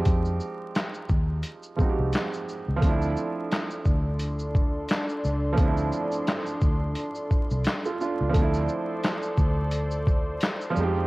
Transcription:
0.00 1.72 F3 medium
0.00 1.73 G#3 medium
0.00 1.75 C4 medium
0.00 1.77 D#4 medium
0.00 1.78 G4 medium
0.05 0.38 F2 medium
0.05 kick loud
0.05 closed hi-hat medium
0.05 shaker medium
0.25 shaker soft
0.40 shaker soft
0.75 snare loud
0.75 clap medium
0.75 closed hi-hat medium
0.75 shaker medium
0.94 shaker soft
1.09 1.42 D#2 medium
1.09 kick medium
1.09 shaker soft
1.43 closed hi-hat medium
1.43 shaker medium
1.63 shaker soft
1.77 2.75 F3 medium
1.77 2.82 G#3 medium
1.77 2.81 C4 medium
1.77 kick medium
1.77 shaker soft
1.81 2.83 D#4 medium
1.81 1.88 F#4 medium
1.89 2.87 G4 medium
1.99 2.12 C2 medium
2.13 snare loud
2.13 clap medium
2.13 closed hi-hat medium
2.13 shaker medium
2.33 shaker medium
2.49 shaker soft
2.68 2.82 C#2 medium
2.76 5.51 F3 medium
2.76 5.53 A3 medium
2.82 3.14 D2 medium
2.82 5.54 C4 medium
2.82 8.29 D4 medium
2.82 8.29 A4 medium
2.82 8.29 D5 medium
2.82 8.30 C6 medium
2.82 kick loud
2.82 closed hi-hat medium
2.82 shaker medium
2.86 5.56 D4 medium
2.86 5.57 E4 medium
3.02 shaker soft
3.16 shaker soft
3.52 snare medium
3.52 clap medium
3.52 closed hi-hat medium
3.52 shaker medium
3.70 shaker soft
3.85 4.85 D2 medium
3.85 kick medium
3.85 shaker soft
4.19 closed hi-hat medium
4.19 shaker medium
4.39 shaker soft
4.55 kick loud
4.55 shaker soft
4.89 snare loud
4.89 clap medium
4.89 closed hi-hat medium
4.89 shaker medium
5.09 shaker soft
5.24 5.56 C#2 medium
5.24 shaker soft
5.53 7.58 F3 medium
5.53 7.60 A3 medium
5.58 5.90 D2 medium
5.58 7.61 C4 medium
5.58 kick loud
5.58 closed hi-hat medium
5.58 shaker medium
5.62 7.63 D4 medium
5.62 7.64 E4 medium
5.77 shaker soft
5.92 shaker soft
6.12 shaker soft
6.27 snare loud
6.27 clap medium
6.27 closed hi-hat medium
6.27 shaker medium
6.46 shaker soft
6.61 6.94 D2 medium
6.61 kick medium
6.61 shaker soft
6.95 closed hi-hat medium
6.95 shaker medium
7.15 shaker soft
7.31 kick medium
7.31 shaker soft
7.50 7.64 C2 medium
7.50 shaker soft
7.64 snare loud
7.64 clap medium
7.64 closed hi-hat medium
7.64 shaker medium
7.85 7.99 F4 medium
7.85 7.99 A4 medium
7.85 shaker soft
8.00 8.19 D4 medium
8.00 8.18 F4 medium
8.00 shaker soft
8.20 8.34 C#2 medium
8.20 8.37 D4 medium
8.29 10.69 F3 medium
8.29 10.70 A3 medium
8.34 8.66 D2 loud
8.34 10.72 C4 medium
8.34 10.73 A4 medium
8.34 11.07 C5 medium
8.34 10.73 D5 medium
8.34 11.07 C6 medium
8.34 kick loud
8.34 closed hi-hat medium
8.34 shaker medium
8.38 10.73 D4 medium
8.38 10.75 E4 medium
8.54 shaker soft
8.68 shaker soft
9.04 snare loud
9.04 clap medium
9.04 closed hi-hat medium
9.04 shaker medium
9.22 shaker soft
9.38 10.37 D2 loud
9.38 kick medium
9.38 shaker medium
9.71 closed hi-hat medium
9.71 shaker medium
9.91 shaker soft
10.07 kick loud
10.07 shaker soft
10.41 snare loud
10.41 clap medium
10.41 closed hi-hat medium
10.41 shaker medium
10.61 shaker soft
10.70 11.07 F3 medium
10.70 10.82 G3 medium
10.76 11.07 F2 loud
10.76 11.07 G#3 medium
10.76 11.07 C4 medium
10.76 11.07 D#5 medium
10.76 shaker soft
10.80 11.07 G#3 medium
10.80 11.07 D#4 medium
10.80 11.07 G4 medium

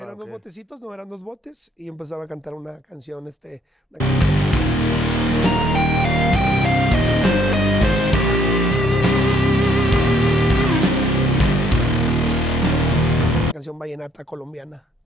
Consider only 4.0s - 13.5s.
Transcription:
4.00 4.18 C1 loud
4.00 4.19 C2 medium
4.00 4.19 G2 loud
4.00 4.20 C3 loud
4.00 4.49 C4 medium
4.00 4.49 G4 medium
4.00 4.49 C5 medium
4.20 4.51 G1 medium
4.20 4.51 G2 medium
4.20 4.52 D3 medium
4.20 4.52 G3 loud
4.20 kick loud
4.20 closed hi-hat medium
4.51 6.29 D#1 medium
4.51 6.31 D#2 medium
4.51 6.32 A#2 loud
4.51 6.32 D#3 loud
4.51 6.32 D#4 medium
4.51 6.32 A#4 medium
4.51 6.32 F5 medium
4.51 kick loud
4.51 closed hi-hat loud
5.12 closed hi-hat medium
5.28 snare soft
5.43 5.74 A#5 medium
5.43 snare loud
5.43 closed hi-hat medium
5.73 6.03 G5 medium
5.73 closed hi-hat soft
6.02 6.33 F5 medium
6.02 snare soft
6.02 closed hi-hat medium
6.18 closed hi-hat soft
6.32 6.88 C1 medium
6.32 6.89 C2 medium
6.32 6.89 G2 medium
6.32 6.90 C3 loud
6.32 11.68 C4 medium
6.32 9.89 G4 medium
6.32 11.68 C5 medium
6.32 kick loud
6.32 closed hi-hat loud
6.36 6.64 G5 medium
6.65 6.93 F5 medium
6.90 7.21 D#1 loud
6.90 7.22 D#2 loud
6.90 7.22 A#2 loud
6.90 7.22 D#3 loud
6.90 7.23 D#5 medium
6.90 kick loud
6.90 closed hi-hat medium
7.08 snare soft
7.08 closed hi-hat soft
7.23 7.77 G1 medium
7.23 7.79 G2 loud
7.23 7.79 D3 loud
7.23 7.80 G3 loud
7.23 7.53 C5 medium
7.23 snare loud
7.23 closed hi-hat loud
7.53 7.82 D#5 medium
7.53 closed hi-hat soft
7.80 8.11 G#1 medium
7.80 8.11 G#2 medium
7.80 8.12 D#3 medium
7.80 8.12 G#3 loud
7.80 8.13 C5 medium
7.80 kick loud
7.80 closed hi-hat medium
8.12 8.67 A#1 loud
8.12 8.69 A#2 medium
8.12 8.69 F3 loud
8.12 8.69 A#3 loud
8.12 10.78 G4 medium
8.12 kick loud
8.12 closed hi-hat loud
8.43 closed hi-hat soft
8.71 9.00 C1 medium
8.71 8.96 C2 medium
8.71 8.96 G2 medium
8.71 closed hi-hat medium
8.88 snare soft
8.88 closed hi-hat soft
9.02 9.88 C1 medium
9.02 9.91 C2 loud
9.02 9.92 G2 medium
9.02 9.92 C3 loud
9.02 snare loud
9.02 closed hi-hat loud
9.33 closed hi-hat soft
9.62 snare soft
9.62 closed hi-hat medium
9.77 closed hi-hat medium
9.91 10.47 D#1 loud
9.91 10.49 D#2 medium
9.91 10.49 A#2 loud
9.91 10.49 D#3 loud
9.91 11.70 F4 medium
9.91 kick loud
9.91 closed hi-hat loud
10.22 closed hi-hat soft
10.50 11.36 C1 medium
10.50 11.39 C2 medium
10.50 11.39 G2 medium
10.50 11.39 C3 loud
10.50 kick loud
10.50 closed hi-hat medium
10.68 snare soft
10.82 snare loud
10.82 closed hi-hat loud
11.40 11.70 G1 medium
11.40 11.71 G2 medium
11.40 11.71 D3 loud
11.40 11.71 G3 loud
11.40 kick loud
11.40 closed hi-hat medium
11.71 13.47 D#1 loud
11.71 13.50 D#2 medium
11.71 13.51 A#2 loud
11.71 13.51 D#3 loud
11.71 13.50 D#4 medium
11.71 13.50 A#4 medium
11.71 13.50 F5 medium
11.71 kick loud
11.71 closed hi-hat loud
12.30 closed hi-hat medium
12.63 snare medium
12.91 high tom medium
13.20 mid tom medium
13.36 floor tom medium

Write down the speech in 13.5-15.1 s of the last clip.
canción vallenata colombiana.